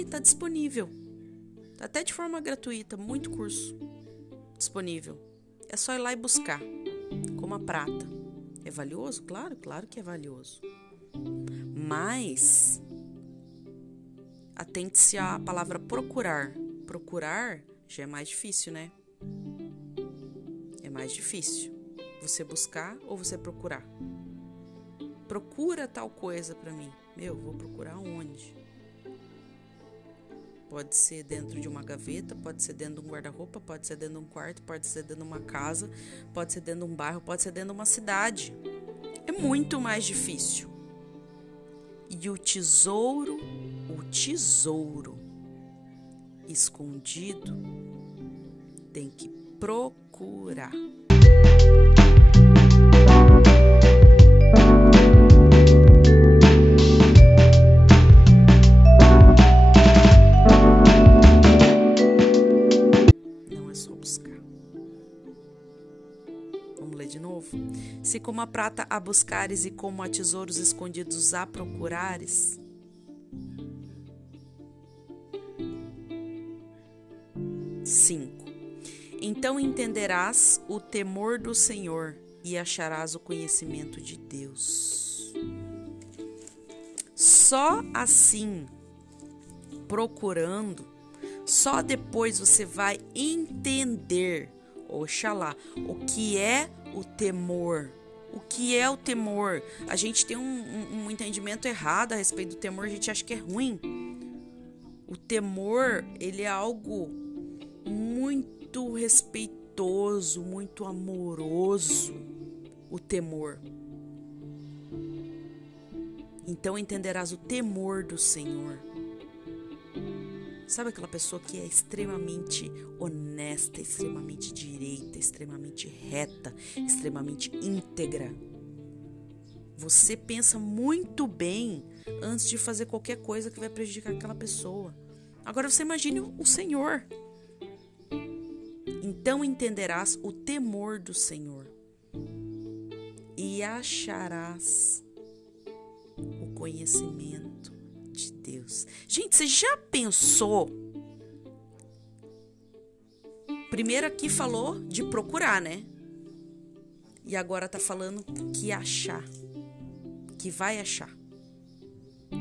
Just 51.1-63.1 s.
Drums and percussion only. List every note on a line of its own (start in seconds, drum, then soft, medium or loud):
51.22 kick loud
51.22 closed hi-hat medium
51.44 snare soft
51.59 closed hi-hat medium
51.97 snare loud
51.97 closed hi-hat medium
52.17 kick medium
52.34 closed hi-hat medium
52.56 snare medium
52.71 closed hi-hat medium
52.93 snare soft
53.08 snare soft
53.08 closed hi-hat medium
53.28 kick medium
53.45 snare loud
53.45 closed hi-hat medium
53.82 snare soft
53.82 closed hi-hat medium
54.02 kick medium
54.19 kick loud
54.19 closed hi-hat medium
54.56 snare soft
54.56 closed hi-hat medium
54.93 snare loud
54.93 closed hi-hat medium
55.13 kick medium
55.30 kick medium
55.30 closed hi-hat medium
55.52 snare soft
55.67 closed hi-hat medium
55.88 kick medium
56.05 closed hi-hat medium
56.41 snare loud
56.41 closed hi-hat medium
56.78 open hi-hat medium
57.00 snare soft
57.15 kick loud
57.15 closed hi-hat medium
57.38 snare soft
57.53 closed hi-hat medium
57.89 snare loud
57.89 closed hi-hat medium
58.10 kick medium
58.27 closed hi-hat medium
58.48 snare medium
58.63 closed hi-hat medium
59.00 snare loud
59.00 closed hi-hat medium
59.21 kick medium
59.37 snare loud
59.37 closed hi-hat medium
59.74 snare medium
59.74 closed hi-hat medium
59.84 snare medium
59.84 closed hi-hat medium
59.95 snare medium
59.95 closed hi-hat medium
60.03 snare medium
60.03 closed hi-hat medium
60.11 kick loud
60.11 closed hi-hat medium
60.49 snare soft
60.49 closed hi-hat medium
60.85 snare loud
60.85 closed hi-hat medium
61.06 kick medium
61.22 snare loud
61.22 closed hi-hat medium
61.43 snare loud
61.43 closed hi-hat medium
61.59 snare loud
61.59 closed hi-hat medium
61.97 closed hi-hat medium
62.19 snare soft
62.34 closed hi-hat medium
62.71 closed hi-hat medium
62.93 snare soft
63.08 kick loud
63.08 closed hi-hat medium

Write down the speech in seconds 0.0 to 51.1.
tá disponível. Até de forma gratuita, muito curso disponível. É só ir lá e buscar, como a prata. É valioso? Claro, claro que é valioso. Mas Atente-se à palavra procurar. Procurar já é mais difícil, né? É mais difícil. Você buscar ou você procurar? Procura tal coisa para mim. Meu, vou procurar onde? Pode ser dentro de uma gaveta, pode ser dentro de um guarda-roupa, pode ser dentro de um quarto, pode ser dentro de uma casa, pode ser dentro de um bairro, pode ser dentro de uma cidade. É muito mais difícil. E o tesouro o tesouro escondido tem que procurar,